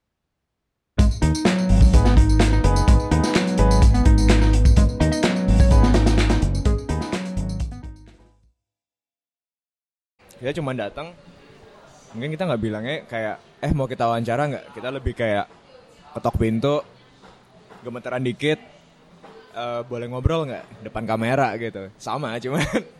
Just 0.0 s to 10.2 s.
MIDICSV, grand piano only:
0, 0, Header, 1, 2, 480
1, 0, Start_track
1, 0, Key_signature, 5, "minor"
1, 0, Tempo, 472441
1, 1002, Time_signature, 4, 2, 24, 8
1, 10350, End_track
2, 0, Start_track
2, 0, Title_t, "Grand piano"
2, 0, Program_c, 0, 0
2, 1967, Note_on_c, 0, 63, 74
2, 1967, Note_on_c, 0, 68, 74
2, 1967, Note_on_c, 0, 71, 90
2, 1968, Note_on_c, 0, 59, 79
2, 2102, Note_off_c, 0, 59, 0
2, 2102, Note_off_c, 0, 63, 0
2, 2102, Note_off_c, 0, 68, 0
2, 2102, Note_off_c, 0, 71, 0
2, 2683, Note_on_c, 0, 59, 85
2, 2683, Note_on_c, 0, 63, 76
2, 2683, Note_on_c, 0, 68, 76
2, 2683, Note_on_c, 0, 71, 94
2, 3134, Note_off_c, 0, 59, 0
2, 3134, Note_off_c, 0, 63, 0
2, 3134, Note_off_c, 0, 68, 0
2, 3134, Note_off_c, 0, 71, 0
2, 3162, Note_on_c, 0, 59, 72
2, 3162, Note_on_c, 0, 63, 66
2, 3162, Note_on_c, 0, 68, 65
2, 3163, Note_on_c, 0, 71, 83
2, 3380, Note_off_c, 0, 59, 0
2, 3381, Note_off_c, 0, 63, 0
2, 3381, Note_off_c, 0, 68, 0
2, 3381, Note_off_c, 0, 71, 0
2, 3644, Note_on_c, 0, 68, 97
2, 3645, Note_on_c, 0, 63, 90
2, 3645, Note_on_c, 0, 71, 108
2, 3646, Note_on_c, 0, 59, 96
2, 3862, Note_off_c, 0, 59, 0
2, 3862, Note_off_c, 0, 63, 0
2, 3862, Note_off_c, 0, 68, 0
2, 3862, Note_off_c, 0, 71, 0
2, 5802, Note_on_c, 0, 71, 91
2, 5803, Note_on_c, 0, 59, 84
2, 5804, Note_on_c, 0, 63, 75
2, 5804, Note_on_c, 0, 68, 72
2, 5939, Note_off_c, 0, 71, 0
2, 5940, Note_off_c, 0, 59, 0
2, 5940, Note_off_c, 0, 63, 0
2, 5940, Note_off_c, 0, 68, 0
2, 6998, Note_on_c, 0, 68, 66
2, 6999, Note_on_c, 0, 63, 68
2, 6999, Note_on_c, 0, 71, 79
2, 7000, Note_on_c, 0, 59, 75
2, 7219, Note_off_c, 0, 63, 0
2, 7219, Note_off_c, 0, 68, 0
2, 7219, Note_off_c, 0, 71, 0
2, 7220, Note_off_c, 0, 59, 0
2, 8321, Note_on_c, 0, 68, 77
2, 8321, Note_on_c, 0, 71, 90
2, 8322, Note_on_c, 0, 63, 74
2, 8324, Note_on_c, 0, 59, 82
2, 8458, Note_off_c, 0, 63, 0
2, 8458, Note_off_c, 0, 68, 0
2, 8458, Note_off_c, 0, 71, 0
2, 8459, Note_off_c, 0, 59, 0
2, 10350, End_track
0, 0, End_of_file